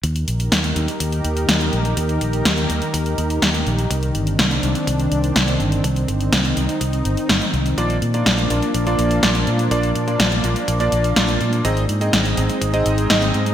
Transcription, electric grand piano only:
X:1
M:4/4
L:1/16
Q:1/4=124
K:Eb
V:1 name="Electric grand piano"
z16 | z16 | z16 | z16 |
[B,DFd] z2 [B,DFd]3 [B,DFd]3 [B,DFd]3 [B,DFd]4 | [B,DFd] z2 [B,DFd]3 [B,DFd]3 [B,DFd]3 [B,DFd]4 | [CEAe] z2 [CEAe]3 [CEAe]3 [CEAe]3 [CEAe]4 |]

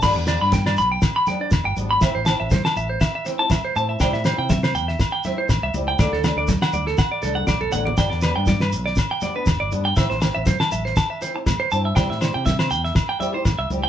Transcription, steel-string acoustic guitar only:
X:1
M:4/4
L:1/16
Q:"Swing 16ths" 1/4=121
K:G
V:1 name="Steel-string acoustic guitar"
[G,B,D] z [G,B,D] [B,D] z6 [G,B,D] D z2 [G,B,D] z | [E,CE] z [E,CE] C z6 [E,CE] [CE] z2 [E,CE] z | [G,CE] z [G,CE] [CE] z6 [CE] [CE] z2 [G,CE] z | [F,A,D] z [F,A,D] [A,D] z6 [F,A,D] [A,D] z2 [F,A,D] z |
[G,B,D] z [G,B,D] [B,D] z6 [G,B,D] [B,D] z2 [G,B,D] z | [E,CE] z [E,CE] C z6 [E,CE] [CE] z2 [E,CE] z | [G,CEG] z [G,CEG] [CEG] z6 [G,CEG] [EG] z2 [G,CEG] z |]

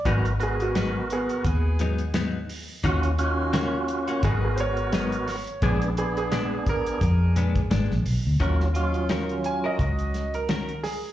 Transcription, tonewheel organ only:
X:1
M:4/4
L:1/8
Q:"Swing 16ths" 1/4=86
K:Ebm
V:1 name="Tonewheel organ"
[CGB] [CGB]3 z4 | [DFG] [DFG]3 [CGB]3 z | [C=DA] [CDA]3 z4 | [G,DF] [G,DF]3 z4 |]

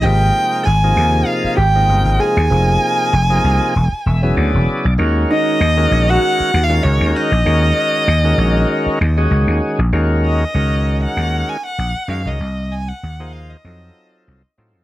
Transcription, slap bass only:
X:1
M:4/4
L:1/16
Q:"Swing 16ths" 1/4=97
K:Ebdor
V:1 name="Slap bass" clef=bass
A,,,2 z2 A,,,2 E,,2 z2 A,,,2 =G,,, A,,, z E,, | F,,,2 z2 F,,,2 C,, z =E,,, z E,,,2 =D,, E,,, z =B,,, | E,,2 z2 E,,2 B,,,2 z2 E,,2 D,, E,, z B,,, | E,,2 z2 E,,2 B,,,2 z2 E,,2 D,, E,, z B,,, |
E,,4 D,,4 E,,2 z2 B,,, z G,, D,, | C,,4 E,,4 F,,2 z2 C,, z =A,, F,, |]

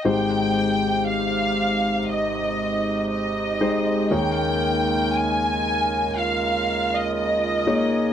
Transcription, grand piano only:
X:1
M:4/4
L:1/8
Q:1/4=59
K:Ab
V:1 name="Grand piano"
[A,EGc]4 z3 [A,EGc] | [B,EAd]4 z3 [B,EAd] |]
V:2 name="Grand piano" clef=bass
[A,,,A,,]8 | [E,,E,]8 |]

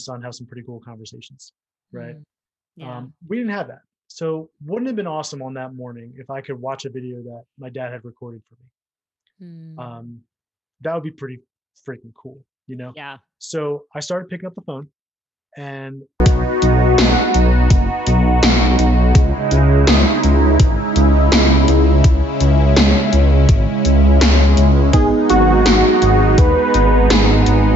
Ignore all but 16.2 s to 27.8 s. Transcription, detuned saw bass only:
X:1
M:4/4
L:1/8
Q:1/4=83
K:C#dor
V:1 name="Detuned saw bass" clef=bass
B,,, B,,, B,,, B,,, F,,, B,,, B,,, B,,, | C,, C,, C,, C,, G,,, C,, C,, C,, | C,, C,, C,, C,, G,,, C,, C,, C,, | G,,, G,,, G,,, G,,, D,, G,,, G,,, G,,, |]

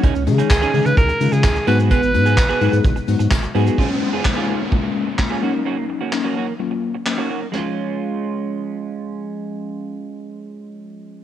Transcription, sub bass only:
X:1
M:4/4
L:1/16
Q:1/4=128
K:Dbmix
V:1 name="Sub bass" clef=bass
D,, D,, D,2 D,,2 D, D, D,,2 D, D, D,,2 A,,2- | A,, A,,, A,,2 A,,,2 A,, A,, A,,,2 A,, A,, A,,,2 A,,2 | z16 | z16 |
z16 | z16 |]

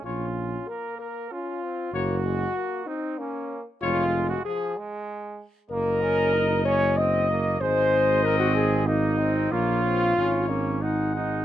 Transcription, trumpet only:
X:1
M:3/4
L:1/8
Q:1/4=95
K:Db
V:1 name="Trumpet"
d z4 z | d z4 z | d z4 z | e4 e2 |
e4 e2 | d2 d2 g2 |]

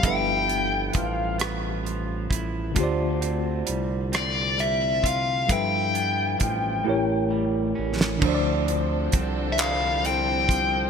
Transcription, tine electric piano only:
X:1
M:6/8
L:1/8
Q:3/8=44
K:Ddor
V:1 name="Tine electric piano"
[F,G,ABe]6 | [D,A,FGcd]6 | [F,G,ABe]3 [A,EG_B^c]3 | [K:Dm] [D,F,Dcd]6 |]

